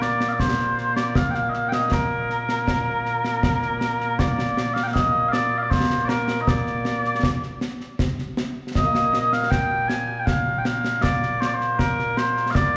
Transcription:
Already playing: A#2 A#3
0.02 D5, snare
0.20 snare
0.29 D5 F5
0.39 C5, concert bass drum, snare
0.78 snare
0.97 D5, snare
1.15 F5, concert bass drum, snare
1.31 G5, snare
1.35 F5
1.49 D#5
1.54 F5, snare
1.69 G5, snare
1.73 D#5
1.92 A#4, concert bass drum, snare
2.30 snare
2.49 snare
2.68 concert bass drum, snare
3.05 snare
3.24 snare
3.43 concert bass drum, snare
3.62 snare
3.81 snare
4.00 snare
4.19 D5, concert bass drum, snare
4.39 snare
4.57 snare
4.74 F5, snare
4.83 F5 G5
4.94 D#5, concert bass drum, snare
5.29 D5 F5
5.33 snare
5.58 F5
5.62 D5
5.71 C5, concert bass drum, snare
5.90 snare
6.05 A#4 D5, snare
6.28 snare
6.41 D#5
6.47 D5, concert bass drum, snare
6.66 snare
6.85 snare
7.04 snare
7.23 concert bass drum, snare
7.43 snare
7.61 snare
7.80 snare
7.99 concert bass drum, snare
8.19 snare
8.37 snare
8.75 A#2 A#3 D#5, concert bass drum, snare
8.95 snare
9.14 snare
9.33 F5, snare
9.50 G5, concert bass drum, snare
9.88 G#5, snare
10.20 G5
10.26 F5, concert bass drum, snare
10.58 G5
10.65 F5, snare
10.85 snare
11.02 D5, concert bass drum, snare
11.23 snare
11.41 C5, snare
11.47 D5
11.54 C5
11.61 snare
11.79 A#4, concert bass drum, snare
11.99 snare
12.17 C5, snare
12.37 snare
12.51 D5 F5
12.55 concert bass drum, snare

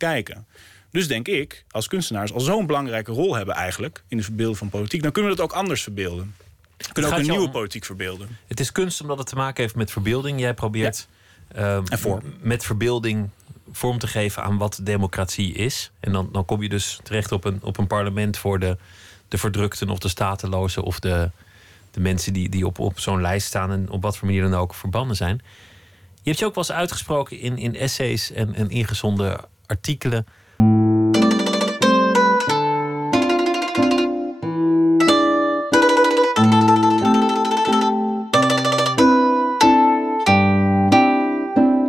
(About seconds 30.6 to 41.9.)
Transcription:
Already playing: A2
31.14 G3 A3 C4 D5
31.22 D5
31.31 D5
31.39 D5
31.46 D5
31.53 D5
31.61 D5
31.68 D5
31.81 G3 A3 C4 C5
32.15 B4
32.40 B4
32.47 D3 A4
33.12 C4 D4 F4
33.22 F4
33.29 F4
33.39 F4
33.46 F4
33.54 F4
33.62 F4
33.68 F4
33.75 C4 D4 F4
33.83 F4
33.91 F4
33.98 F4
34.42 E3
35.00 E5
35.07 D4 E4 G#4 D5
35.72 D4 E4 G#4 B4
35.82 B4
35.89 B4
35.97 B4
36.04 B4
36.11 B4
36.17 B4
36.23 B4
36.36 A2 A4
36.44 A4
36.52 A4
36.61 A4
36.68 A4
36.76 A4
36.83 A4
36.90 A4
36.98 A3 C4 A4
37.02 G4 A4
37.14 A4
37.22 A4
37.29 A4
37.36 A4
37.45 A4
37.51 A4
37.57 A4
37.65 A3 C4 G4 A4
37.73 A4
37.81 A4
38.33 C3 D5
38.42 D5
38.50 D5
38.58 D5
38.65 D5
38.72 D5
38.78 D5
38.86 D5
38.97 C4 D4 E4 B4
39.61 C4 D4 E4 A4
40.26 G2 G4
40.91 C4 D4 E4 G4
41.56 C4 D4 E4

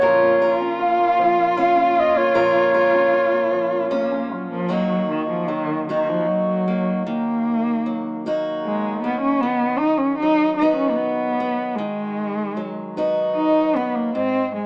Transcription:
Already playing: A#3 C#4 F#4 C#5
0.02 A#2 F3 F4 A#4
0.23 A#3
0.42 F4 A#4
0.61 C#4
0.79 F4 F5
0.98 A#3
1.19 F3
1.37 A#3
1.57 C#4 F4 F5
1.76 C#4
1.96 F4 D#5
2.15 A#3 C#5
2.35 A#2 F3 A#4
2.55 A#3
2.74 F4 A#4
2.94 C#4
3.13 F4
3.33 A#3
3.52 F3
3.72 A#3
3.91 A#3 C#4 F4
4.12 C#4
4.31 F#3 F4
4.50 F3 A#3
4.69 D#3 F#3 A#3 D#4 F#4
5.10 D#3
5.29 F3
5.48 D#3 F#3
5.88 D#3 A#3 D#4 F#4
6.09 F3
6.28 F#3
6.68 A#3
7.07 D#3 A#3
7.86 F#3
8.26 A#3 D#4 F#4
8.64 G#3
9.03 A#3 B3
9.21 C#4
9.41 D#3 B3
9.78 D#4
9.98 C#4
10.18 D#4
10.22 F#3
10.56 D#4
10.62 B3 D#4 F#4
10.76 C#4
10.90 A#3
10.96 B3
11.40 B3
11.76 D#3 G#3
12.57 F#3
12.97 B3 D#4 F#4
13.36 D#4
13.76 B3
13.95 A#3
14.15 G#2 C4
14.56 G#3

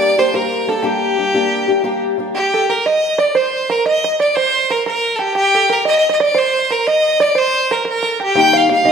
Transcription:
Already playing: G3 A#3 D4 G4 D5
0.17 A#3 D4 G4 C5
0.33 G3 A#3 D4 G4 A#4
0.67 G3 A#3 D4 G4 A4
0.82 G3 A#3 D4 G4
1.18 G3 A#3 D4 G4
1.34 G3 A#3 D4 G4
1.68 A#3 D4 G4
1.84 G3 A#3 D4 G4
2.18 G3 A#3 D4 G4
2.35 G4
2.54 A4
2.69 A#4
2.86 D#5
3.18 D5
3.35 C5
3.70 A#4
3.86 D#5
4.04 D#5
4.20 D5
4.36 C5
4.70 A#4
4.86 A#4
5.16 G4 A4
5.21 G4
5.35 G4
5.55 A4
5.69 A#4
5.85 D#5
5.98 D#5
6.09 D#5
6.20 D5
6.35 C5
6.70 A#4
6.87 D#5
7.20 D5
7.35 C5
7.71 A#4
7.85 A#4
7.89 A#4
8.03 A4
8.20 G4
8.35 D#3 G3 A#3 D#4 G4 G5
8.40 G5
8.53 F5
8.69 G3 A#3 D#4 G4 F5
8.84 D#3 G3 A#3 D#4 G4 D#5

